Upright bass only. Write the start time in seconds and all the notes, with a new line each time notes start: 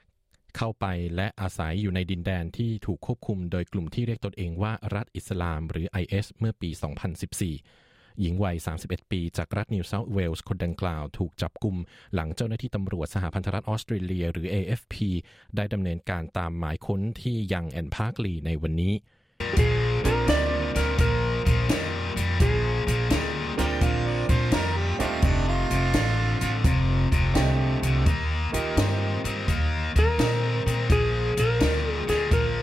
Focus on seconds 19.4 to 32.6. Already playing: F2
19.57 A#1
20.04 A#1
20.27 D2
20.76 D2
20.99 A#1
21.47 A#1
21.69 F2
22.16 F2
22.40 A#1
22.87 A#1
23.10 D2
23.58 D2
23.82 A#1
24.29 A#1
24.51 F2
25.00 D#2
25.23 F1
25.71 F1
25.94 A1
26.41 A1
26.64 F1
27.12 F1
27.35 C2
27.82 C2
28.06 D#2
28.53 D#2
28.77 G2
29.24 G2
29.48 D#2
29.96 D#2
30.18 A#2
30.66 A#2
30.90 A#1
31.37 A#1
31.61 D2
32.08 D2
32.31 A#1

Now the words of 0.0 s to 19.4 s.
เข้าไป และอาศัยอยู่ในดินแดนที่ถูกควบคุมโดยกลุ่มที่เรียกตนเองว่ารัฐอิสลามหรือ IS เมื่อปี 2014 หญิงวัย 31 ปี จากรัฐนิวเซาท์เวลส์คนดังกล่าว ถูกจับกลุ่ม หลังเจ้าหน้าที่ตำรวจสหพันธรัฐออสเตรเลีย หรือ AFP ได้ดำเนินการตามหมายค้นที่ Young and Parklea ในวันนี้